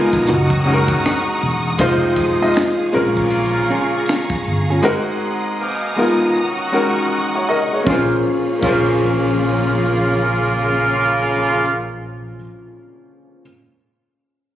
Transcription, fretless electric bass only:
0.14 A#1
0.29 F#1
1.43 E1
1.80 F1
2.43 muted fretless electric bass stroke
2.95 A#1
4.47 G1
7.88 A#1
8.64 A#1

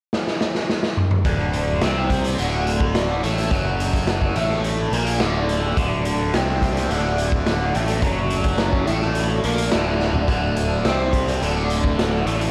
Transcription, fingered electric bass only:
1.25 D1
1.82 C2
2.39 D1
3.24 A1
3.50 F#1
4.36 A1
4.92 A#1
5.21 D1
5.77 D1
6.34 C2
6.90 D1
7.76 A1
8.02 F#1
8.88 A1
9.44 A#1
9.73 D1
10.28 D1
10.85 C2
11.42 D1
12.26 A1

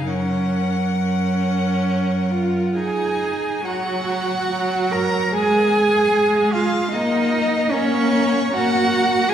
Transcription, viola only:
0.08 C#4
0.98 C#4
2.31 F4
2.77 D#4
3.65 F#3
4.50 F#3
5.32 G#3
6.11 G#3
6.93 A#3
7.71 A#3
8.55 A#3
9.30 A#3

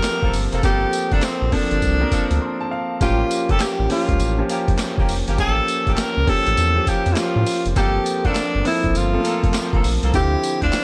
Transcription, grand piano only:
Already playing: F3 A#3 C4 G4 A4
0.63 F3 A#3 C4 A4
1.52 F3 A#3 C4 A4
2.00 F3 A#3 C4 A#4
2.42 C6
2.61 A5
2.71 F5
3.00 F3 A#3 C#4 G4
3.90 F3 A#3 C#4 G4
4.38 F3 A#3 C#4 G4
5.38 F3 A#3 C#4 G4
6.27 F3 A#3 C#4 G4
6.76 F3 A#3 C#4 G4
7.76 F3 A#3 C4 A4
8.65 F3 A#3 C4 A4
9.13 F3 A3 C4 A4
9.20 A#3
10.13 D3 F3 C4 E4

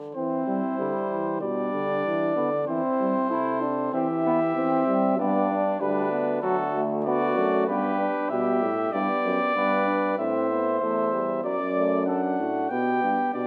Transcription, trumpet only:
0.15 C5
1.42 D5
2.68 C5
3.94 E5
5.20 D5
5.81 B4
6.42 A4
7.04 D5
7.67 B4
8.30 E5
8.93 D5
10.19 E5
10.80 E5
11.44 D5
12.06 F#5
12.70 G5
13.34 D5

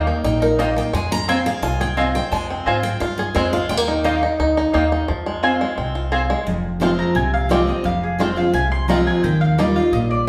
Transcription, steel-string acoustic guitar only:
0.24 G5
0.42 A#4
0.60 D#5
0.78 G5
0.95 G#5
1.12 A#5
1.29 G5
1.46 F5
1.63 G#5
1.81 G5
1.97 D#5
2.15 G5
2.32 G#5
2.83 G5
3.00 F5
3.18 G#4
3.35 C5
3.53 F5
3.69 G5
4.04 F5
4.22 D#5
6.47 F2
6.80 F3 G#3 C4 F4
7.15 C3
7.49 F3 G#3 C4 F4
7.67 C4 F4
7.84 F2
8.19 F3 G#3 C4 F4
8.36 C4 F4
8.53 C3
8.88 F3 G#3 C4 F4
9.24 D#3
9.58 D#3 G3 D#4 F4
9.76 D#4 F4
9.93 A#2

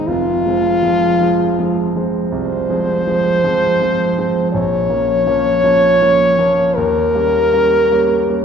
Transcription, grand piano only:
Already playing: D#3 G#3 C4
0.08 F1
0.46 F3 G#3 C4
0.83 F3 G#3 C4
1.21 F3 G#3 C4
1.59 F3 G#3 C4
1.96 F3 G#3 C4
2.32 C2
2.69 F3 G#3 C4
3.07 F3 G#3 C4
3.44 F3 G#3 C4
3.82 F3 G#3 C4
4.18 F3 G#3 C4
4.54 A#1
4.90 F3 A#3 C#4
5.27 F3 A#3 C#4
5.64 F3 A#3 C#4
6.02 F3 A#3 C#4
6.39 F3 A#3 C#4
6.77 D#2
7.15 G3 A#3 C#4
7.53 G3 A#3 C#4
7.91 G3 A#3 C#4
8.29 G3 A#3 C#4

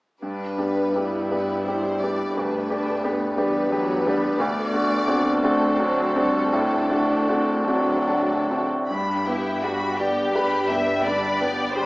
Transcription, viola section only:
0.23 G3 D4
0.58 B3
0.94 E4
2.34 A3 D4
2.68 D4
3.02 B3
3.36 G3 B3
3.70 F#3
4.05 G3
4.38 A3
5.42 A3 C4
5.79 F#3
6.16 G3
6.52 A3 D4
7.66 F#3 D4
8.89 G3 D4
9.25 B3 G4
9.63 G3 D4
9.98 B3 G4
10.34 G3 D4
10.70 B3 G4
11.06 G3 D4
11.41 B3 G4
11.77 G3 D4

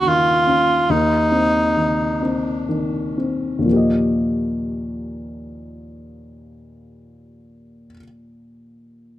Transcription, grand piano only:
Already playing: D#2 D#3 C#4
0.06 D#3
0.47 C#4
0.89 D#2
1.32 C4
1.77 D#3
2.22 C4
2.69 D#3
3.18 C4
3.59 D#2 A#2
3.66 F3 A#3
3.73 G4 D#5

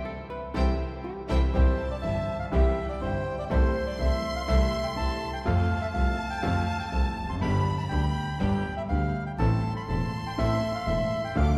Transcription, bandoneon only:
1.29 A4
1.54 C5
1.91 D5
2.02 E5
2.40 F5
2.52 E5
2.89 D5
3.02 C5
3.39 D5
3.51 C5
3.87 D5
4.00 E5
4.36 F5
4.48 E5
4.84 G5
4.97 A5
5.34 G5
5.46 F5
5.81 E5
5.94 F5
6.30 G5
6.42 F5
6.80 G5
6.93 A5
7.30 C6
7.42 B5
7.78 A5
7.89 G5
8.39 G5
8.77 E5
8.89 F5
9.26 G5
9.39 A5
9.76 B5
9.89 A5
10.27 G5
10.39 E5
10.75 F5
10.87 E5
11.25 G5
11.36 F5

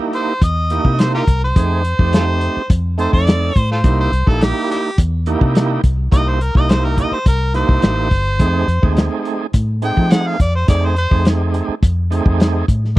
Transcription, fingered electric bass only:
0.42 E2
0.85 C3
1.27 C2
1.56 F2
1.99 F2
2.57 muted fingered electric bass stroke
2.70 F2
3.13 F2
3.56 A2
3.84 C2
4.12 C2
4.27 A#1
4.98 E2
5.41 C3
5.84 C2
6.12 C2
6.55 C2
7.11 muted fingered electric bass stroke
7.26 C2
7.69 C2
7.83 A1
8.11 G1
8.39 F2
8.68 F2
8.83 D#2
9.54 A2
9.97 F3
10.40 F2
10.68 F2
11.12 F2
11.68 muted fingered electric bass stroke
11.83 F2
12.26 F2
12.69 A2

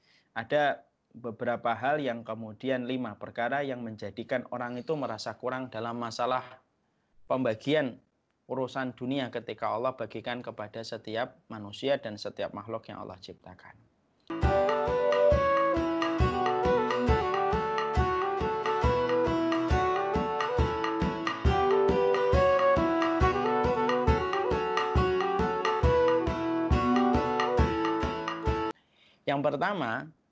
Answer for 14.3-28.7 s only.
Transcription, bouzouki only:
Already playing: A2 E3 C#4 E4
14.42 G2 D3 B3 D4
14.85 G2 D3 B3 D4
15.11 G2 D3 B3 D4
15.30 A2 E3 C#4 E4
15.74 A2 E3 C#4 E4
16.01 A2 E3 C#4 E4
16.18 B2 D3 B3 F#4
16.63 B2 D3 B3 F#4
16.88 B2 D3 B3 F#4
17.06 A2 D3 A3 F#4
17.51 A2 D3 A3 F#4
17.94 A2 D3 A3 F#4
18.37 A2 D3 A3 F#4
18.63 A2 D3 A3 F#4
18.81 B2 E3 A3 E4
19.25 B2 E3 A3 E4
19.52 B2 E3 A3 E4
19.68 A2 D3 A3 F#4
20.13 A2 D3 A3 F#4
20.39 A2 D3 A3 F#4
20.57 A2 E3 C#4 E4
21.00 A2 E3 C#4 E4
21.25 A2 E3 C#4 E4
21.45 G2 D3 B3 G4
21.88 G2 D3 B3 G4
22.14 G2 D3 B3 G4
22.32 A#2 E3 C#4 F#4
22.76 A#2 E3 C#4 F#4
23.01 A#2 E3 C#4 F#4
23.20 B2 D3 B3 F#4
23.64 B2 D3 B3 F#4
24.07 A2 F#3 C#4 F#4
24.50 A2 F#3 C#4 F#4
24.77 A2 F#3 C#4 F#4
24.96 A2 F#3 C#4 F#4
25.39 A2 F#3 C#4 F#4
25.65 A2 F#3 C#4 F#4
25.83 B2 E3 A3 E4
26.27 B2 E3 A3 E4
26.72 B2 D3 B3 F#4
27.13 B2 D3 B3 F#4
27.57 A2 E3 C#4 E4
28.00 A2 E3 C#4 E4
28.46 A2 E3 C#4 E4

